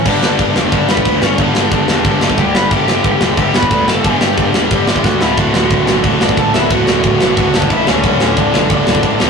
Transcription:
<<
  \new Staff \with { instrumentName = "Lead electric guitar" } { \time 4/4 \key g \lydian \tempo 4 = 180 <d' d''>2 <d' d''>8 <b b'>4 <cis' cis''>8 | <d' d''>2. <g' g''>8 <b' b''>8 | <g' g''>2 <g' g''>8 <b' b''>4 <a' a''>8 | <g' g''>2. <fis' fis''>8 <e' e''>8 |
<fis' fis''>2 <fis' fis''>8 <d' d''>8 <a' a''>8 <e' e''>8 | <fis' fis''>2 <fis' fis''>8 <d' d''>8 <e' e''>8 <cis' cis''>8~ | <cis' cis''>4 <d' d''>4 <d' d''>2 | }
  \new Staff \with { instrumentName = "Distorted electric guitar" } { \clef bass \time 4/4 \key g \lydian <g, d g>2 <g, d g>2 | <g, d g>2 <g, d g>2 | <g, d g>2 <g, d g>2 | <g, d g>2 <g, d g>4. <d, a, d>8~ |
<d, a, d>4. <d, a, d>2 <d, a, d>8~ | <d, a, d>4. <d, a, d>2 <d, a, d>8~ | <d, a, d>4. <d, a, d>2 <d, a, d>8 | }
  \new Staff \with { instrumentName = "Distorted electric guitar" } { \clef bass \time 4/4 \key g \lydian <g, d g>1 | <g, d g>1 | <g, d g>1 | <g, d g>2.~ <g, d g>8 <d, a, d>8~ |
<d, a, d>2.~ <d, a, d>8 <d, a, d>8~ | <d, a, d>2.~ <d, a, d>8 <d, a, d>8~ | <d, a, d>2.~ <d, a, d>8 <d, a, d>8 | }
  \new Staff \with { instrumentName = "Overdriven electric guitar" } { \clef bass \time 4/4 \key g \lydian r1 | r1 | r1 | r1 |
<d, a, d>1 | <d, a, d>1 | <d, a, d>1 | }
  \new Staff \with { instrumentName = "Picked electric bass" } { \clef bass \time 4/4 \key g \lydian g,,8 g,,8 g,,8 e,,8 g,,8 g,,8 d,8 g,,8 | g,,8 g,,8 g,,8 e,,8 g,,8 g,,8 d,8 g,,8 | g,,8 g,,8 g,,8 e,,8 g,,8 g,,8 d,8 g,,8 | g,,8 g,,8 g,,8 e,,8 g,,8 g,,8 d,8 d,,8 |
d,,8 d,,8 d,,8 b,,8 d,,8 d,,8 a,,8 d,,8 | d,,8 d,,8 d,,8 b,,8 d,,8 d,,8 a,,8 d,,8 | d,,8 d,,8 d,,8 b,,8 d,,8 d,,8 a,,8 d,,8 | }
  \new DrumStaff \with { instrumentName = "Drums" } \drummode { \time 4/4 <cymc bd>8 sn8 <cymc bd>8 sn8 <cymc bd>8 sn16 bd16 <cymc bd>8 sn8 | <cymc bd>8 sn8 <cymc bd>8 sn8 <cymc bd>8 sn16 bd16 <cymc bd>8 sn8 | <cymc bd>8 sn8 <cymc bd>8 sn8 <cymc bd>8 sn16 bd16 <cymc bd>8 sn8 | <cymc bd>8 sn8 <cymc bd>8 sn8 <cymc bd>8 sn16 bd16 <bd sn>8 sn8 |
<cymc bd>8 sn8 <cymc bd>8 sn8 <cymc bd>8 sn16 bd16 <cymc bd>8 sn8 | <cymc bd>8 sn8 <cymc bd>8 sn8 <cymc bd>8 sn16 bd16 <cymc bd>8 sn8 | <cymc bd>8 sn8 <cymc bd>8 sn8 <cymc bd>8 sn16 bd16 <cymc bd>8 sn8 | }
>>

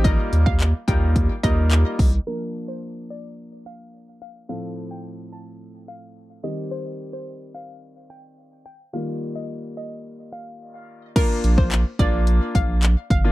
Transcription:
<<
  \new Staff \with { instrumentName = "Synth pluck" } { \time 4/4 \key bes \major \tempo 4 = 108 ees''8 r16 f''16 r8 g''8 r8 ees''8. r8. | bes'8 r16 c''16 r8 d''8 r8 f''8 r8 f''16 r16 | f''8 r16 g''16 r8 a''8 r8 f''8 r8 ees''16 r16 | c''8 r16 c''16 r8 f''8 r8 g''8 r8 g''16 r16 |
f''8 r16 ees''16 r8 ees''8 r8 f''8. r8. | bes'8 r16 c''16 r8 d''8 r8 f''8 r8 f''16 r16 | }
  \new Staff \with { instrumentName = "Grand piano" } { \time 4/4 \key bes \major <g bes ees' f' bes'>4~ <g bes ees' f' bes'>16 r16 <g bes ees' f' bes'>8. r16 <g bes ees' f' bes'>4~ <g bes ees' f' bes'>16 r16 | <f bes d' bes'>1 | <a, f a c' a'>2.~ <a, f a c' a'>8 <ees g c' g'>8~ | <ees g c' g'>2.~ <ees g c' g'>8 r8 |
<ees g bes f'>1 | <bes d' f'>4~ <bes d' f'>16 r16 <bes d' f'>4. r8. <bes d' f'>16 | }
  \new Staff \with { instrumentName = "Sub bass" } { \clef bass \time 4/4 \key bes \major a,,8 ees,4 ees,4 ees,4 c,8 | r1 | r1 | r1 |
r1 | r8 bes,,4 bes,,4 bes,,4 g,,8 | }
  \new DrumStaff \with { instrumentName = "Drums" } \drummode { \time 4/4 <hh bd>8 hh16 bd16 <hc hh>8 <hh bd>8 <hh bd>8 <hh bd>8 <hc hh>8 <hho bd>8 | r4 r4 r4 r4 | r4 r4 r4 r4 | r4 r4 r4 r4 |
r4 r4 r4 r4 | <cymc hh bd>8 hh16 bd16 <hc hh>8 <hh bd>8 hh8 <hh bd>8 <hc hh>8 <hh bd>8 | }
>>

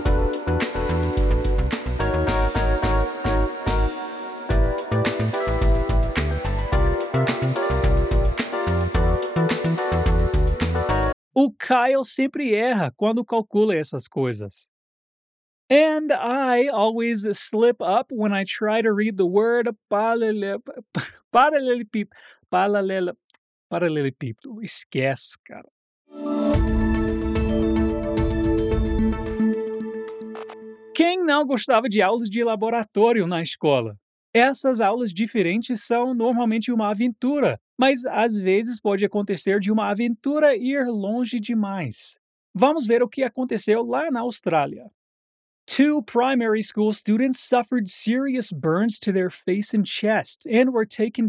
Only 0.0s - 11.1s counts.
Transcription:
<<
  \new Staff \with { instrumentName = "Tine electric piano" } { \time 4/4 \key e \phrygian \tempo 4 = 108 << { r1 | r1 | r2. <g' e''>16 <b' g''>16 a''16 <d'' b''>16~ | <d'' b''>16 r2. r8. |
r1 | } \\ { <d' fis' a' b'>8 r16 <d' fis' a' b'>16 r16 <d' fis' a' b'>4. r8. <dis' fis' ais' cis''>8 | <dis' fis' ais' cis''>8 <dis' fis' ais' cis''>8 <dis' fis' ais' cis''>8 r16 <dis' fis' ais' cis''>8 r16 <dis' fis' ais'>8 r4 | <e' g' b' d''>8 r16 <e' g' b' d''>8 r16 <e' g' b' d'' e''>4~ <e' g' b' d'' e''>16 r4 r16 | <f' g' bes' d''>8 r16 <f' g' bes' e''>8 r16 <f' g' bes' cis'' d''>4~ <f' g' bes' cis'' d''>16 r8 <f' g' bes' d''>8 r16 |
<fis' a' b' d''>8 r16 <fis' a' b' d''>8 r16 <fis' a' b' d''>4~ <fis' a' b' d''>16 r8 <fis' a' b' d''>16 <dis' fis' ais' cis''>8 | } >> }
  \new Staff \with { instrumentName = "FM bass" } { \clef bass \time 4/4 \key e \phrygian e,,8 r16 e,16 r16 e,,16 e,8 r16 a,,16 r16 c,16 r16 b,,16 gis,,16 dis,16 | gis,,8 gis,,8 gis,,8 r16 gis,,8 r16 gis,,8 r4 | a,,8 r16 a,16 a,16 a,16 r16 a,,16 a,,8 a,,8 d,8 g,,8 | c,8 r16 c16 c16 c16 r16 c,16 c,8 bes,,8 r8 f,8 |
e,8 r16 e16 e16 e16 r16 e,16 e,8 d,8 e,8 gis,,8 | }
  \new DrumStaff \with { instrumentName = "Drums" } \drummode { \time 4/4 <hh bd>8 hh16 hh16 <hc hh sn>8 hh16 hh16 <hh bd>16 hh16 <hh bd>16 hh16 <hc hh sn>8 hh16 hh16 | <cymc bd sn>8 <bd sn>8 <bd sn>8. <bd sn>16 r8 <cymc bd sn>8 r4 | <hh bd>8 hh16 hh16 <hc hh sn>8 hh16 hh16 <hh bd>16 hh16 <hh bd>16 hh16 <hc hh sn>8 hh16 hh16 | <hh bd>8 hh16 hh16 <hc hh sn>8 hh16 hh16 <hh bd>16 hh16 <hh bd>16 hh16 <hc hh sn>8 hh16 hh16 |
<hh bd>8 hh16 hh16 <hc hh sn>8 hh16 hh16 <hh bd>16 hh16 <hh bd>16 hh16 <hc hh sn>8 hh16 hh16 | }
>>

